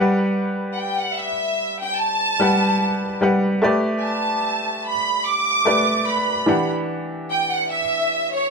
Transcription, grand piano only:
Already playing: G3 G4 B4 F#5
2.40 G3 G4 B4 F#5
3.21 G3 G4 B4 F#5
3.62 A3 G4 B4 D5
5.65 A3 G4 B4 D5
6.46 E3 D4 G4 F#5

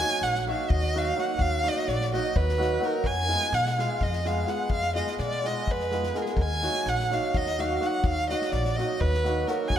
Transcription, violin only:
Already playing: G#5
0.23 F#5
0.50 F5
0.70 D#5
0.98 F5
1.20 F#5
1.41 F5
1.68 D#5
1.88 D5
2.15 D#5
2.36 B4
2.85 A#4
3.06 G#5
3.54 F#5
3.80 F5
4.03 D#5
4.27 F5
4.50 F#5
4.70 F5
4.96 D#5
5.21 D5
5.46 D#5
5.71 B4
6.18 A#4
6.22 G#4
6.31 A#4
6.41 G#5
6.88 F#5
7.14 F5
7.36 D#5
7.60 F5
7.86 F#5
8.05 F5
8.30 D#5
8.52 D5
8.76 D#5
9.00 B4
9.47 A#4
9.68 G#5

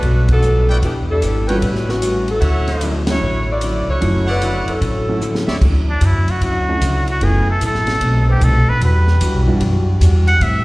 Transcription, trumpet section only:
0.69 E4 B4 D5 G5
1.47 F#4 B4 C#5 G5
2.40 E4 C#5 E5 F#5
4.26 E4 C#5 D5 F#5
5.47 E4 C#5 D5 E5

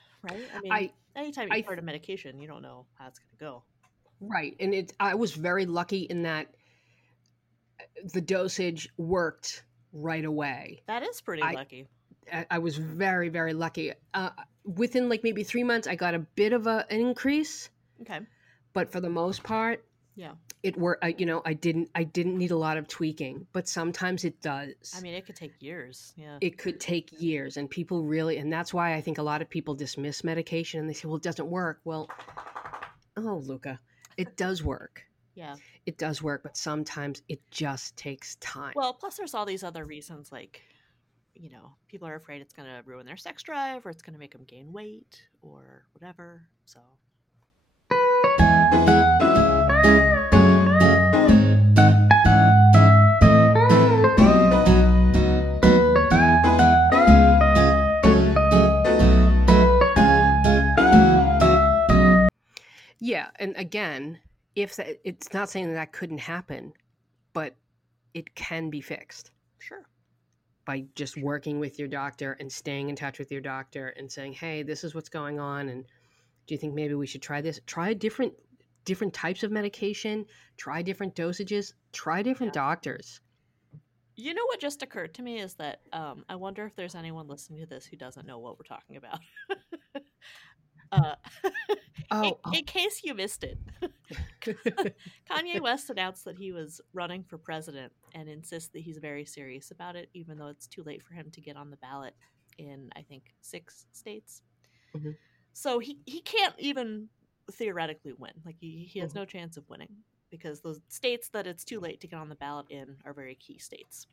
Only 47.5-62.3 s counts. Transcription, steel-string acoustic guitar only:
48.38 E3 G#3 B3 E4 G#4
48.86 E3 G#3 B3 E4 G#4
49.35 C#3 G#3 C#4 E4 G#4
49.83 C#3 G#3 C#4 E4 G#4
50.32 C#3 F#3 A3 C#4 G#4
50.80 C#3 F#3 A3 C#4 G#4
51.28 D#3 G#3 C4 D#4 G#4
51.76 D#3 G#3 C4 D#4 G#4
52.24 E3 G#3 C#4 D#4 G#4
52.73 E3 G#3 C#4 D#4 G#4
53.21 E3 A3 C4 E4 A4
53.69 E3 A3 C4 E4 A4
54.18 B2 F#3 B3 D#4 F#4
54.65 B2 F#3 B3 D#4 F#4
55.14 B2 F#3 B3 D#4 F#4
55.63 B2 F#3 B3 D#4 F#4
56.10 E3 G#3 B3 E4 G#4
56.58 E3 G#3 B3 E4 G#4
57.07 C#3 G#3 B3 F4 G#4
57.55 C#3 G#3 B3 F4 G#4
58.03 C#3 F#3 A3 C#4 G#4
58.51 C#3 F#3 A3 C#4 G#4
58.99 B2 F#3 A3 D#4 F#4
59.48 B2 F#3 A3 D#4 F#4
59.96 C#3 G#3 C#4 F4 G#4
60.44 C#3 G#3 C#4 F4 G#4
60.92 C#3 E3 A#3 C#4 F#4
61.40 C#3 E3 A#3 C#4 F#4
61.89 B2 C#3 F#3 B3 D#4 B4

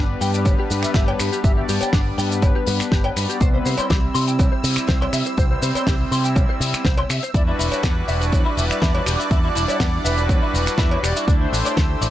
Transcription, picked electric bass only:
Already playing: G1
0.21 G2
0.46 G1
0.71 G2
0.84 muted picked electric bass stroke
0.95 G1
1.20 G2
1.44 G1
1.69 G2
1.82 muted picked electric bass stroke
1.93 G1
2.18 G2
2.43 G1
2.67 G2
2.80 muted picked electric bass stroke
2.92 G1
3.17 G2
3.41 C2
3.65 C3
3.78 muted picked electric bass stroke
3.90 C2
4.15 C3
4.39 C2
4.64 C3
4.77 muted picked electric bass stroke
4.88 C2
5.13 C3
5.38 C2
5.62 C3
5.75 muted picked electric bass stroke
5.87 C2
6.11 C3
6.36 C2
6.60 C3
6.74 muted picked electric bass stroke
6.85 C2
7.10 C3
7.34 E2
7.59 E1
7.72 muted picked electric bass stroke
7.84 E2
8.08 E1
8.33 E2
8.57 E1
8.70 muted picked electric bass stroke
8.82 E2
9.07 E1
9.31 E2
9.56 E1
9.69 muted picked electric bass stroke
9.80 E2
10.05 E1
10.29 E2
10.54 E1
10.67 muted picked electric bass stroke
10.78 E2
11.03 E1
11.28 D2
11.52 A1
11.65 muted picked electric bass stroke
11.77 D2
12.01 A1

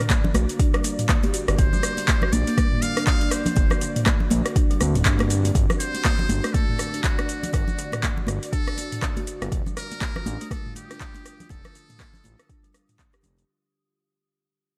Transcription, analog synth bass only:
0.34 A#1
1.48 G1
1.59 G1
2.33 A#1
3.57 G1
4.31 A#1
4.81 D2
4.95 D1
5.06 G1
5.55 G1
6.29 G1
7.54 G1
8.28 G1
9.41 G1
9.52 F1
10.26 A1
11.50 F1
12.25 A1
13.24 F1

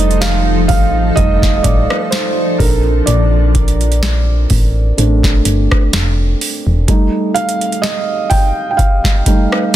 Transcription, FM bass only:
Already playing: F1
0.70 A1
1.17 F1
1.64 A1
2.60 A#1
3.08 A#1
4.51 A1
4.98 A1
5.45 G1
5.93 F1
6.67 E1

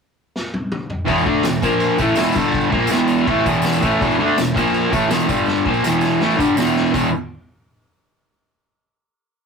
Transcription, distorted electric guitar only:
1.05 E2 B2 E3
1.25 D3 A3 D4
1.45 E2 B2
1.62 A#2 F3 A#3
1.98 A2 E3 A3
2.17 E2 B2 E3
2.34 G2 D3 G3
2.70 A#2 F3 A#3
2.89 E2 B2 E3
3.26 A2 E3 A3
3.45 E2 B2 E3
3.81 A2 E3 A3
4.00 E2 B2 E3
4.18 D3 A3 D4
4.37 E2 B2
4.54 A#2 F3 A#3
4.91 A2 E3 A3
5.09 E2 B2 E3
5.27 G2 D3 G3
5.65 A#2 F3 A#3
5.84 E2 B2 E3
6.20 A2 E3 A3
6.36 G2 D3 G3
6.56 E2 B2 E3
6.92 E2 B2 E3

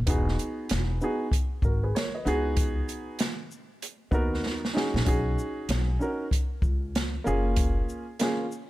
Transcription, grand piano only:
0.07 B3 D#4 F#4 G#4
1.01 B3 D#4 F#4 G#4
1.65 F#4 A#4
1.83 G#4 B4
1.95 A#4 C#5
2.15 B4 D#5
2.25 B3 D#4 F#4 G#4
4.11 B3 D#4 F#4 A#4
4.74 C#4 D#4 F#4 G#4
5.05 C#4 D#4 F#4 G#4
5.99 C#4 D#4 F#4 A#4
7.24 A#3 C#4 F4 G#4
8.20 A#3 C#4 F4 G#4

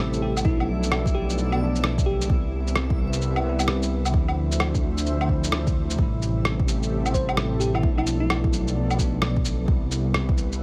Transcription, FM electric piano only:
0.22 G4
0.45 E4
1.14 G4
2.06 G4
7.14 C5
7.60 G4
7.74 E4
7.98 E4
8.20 E4

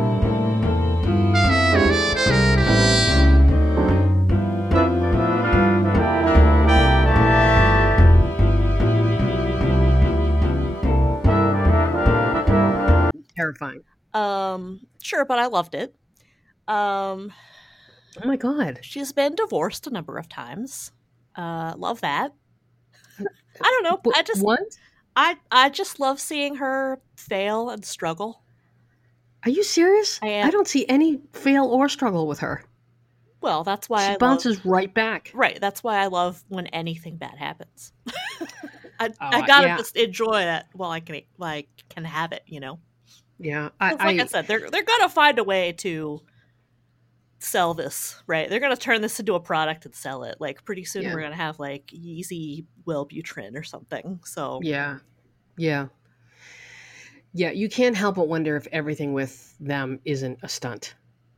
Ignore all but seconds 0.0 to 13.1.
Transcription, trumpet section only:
4.74 D4 A4 B4 E5
5.01 B3 F4 A4 D5
5.15 D4 A4 B4 E5
5.42 D4 A4 B4 F5
5.83 D4 A4 B4 E5
5.98 E4 A#4 D5 G5
6.24 D4 G4 A#4 E5
6.65 E4 A#4 D5 G5
7.06 G4 D5 E5 A5
11.26 D4 G4 A#4 E5
11.53 A#3 E4 G4 D5
11.67 D4 G4 A#4 E5
11.85 E5
11.93 D4 G4 A#4 F5
12.33 D4 G4 A#4 E5
12.49 D4 G4 A#4 E5
12.76 D4 G4 A#4 F5

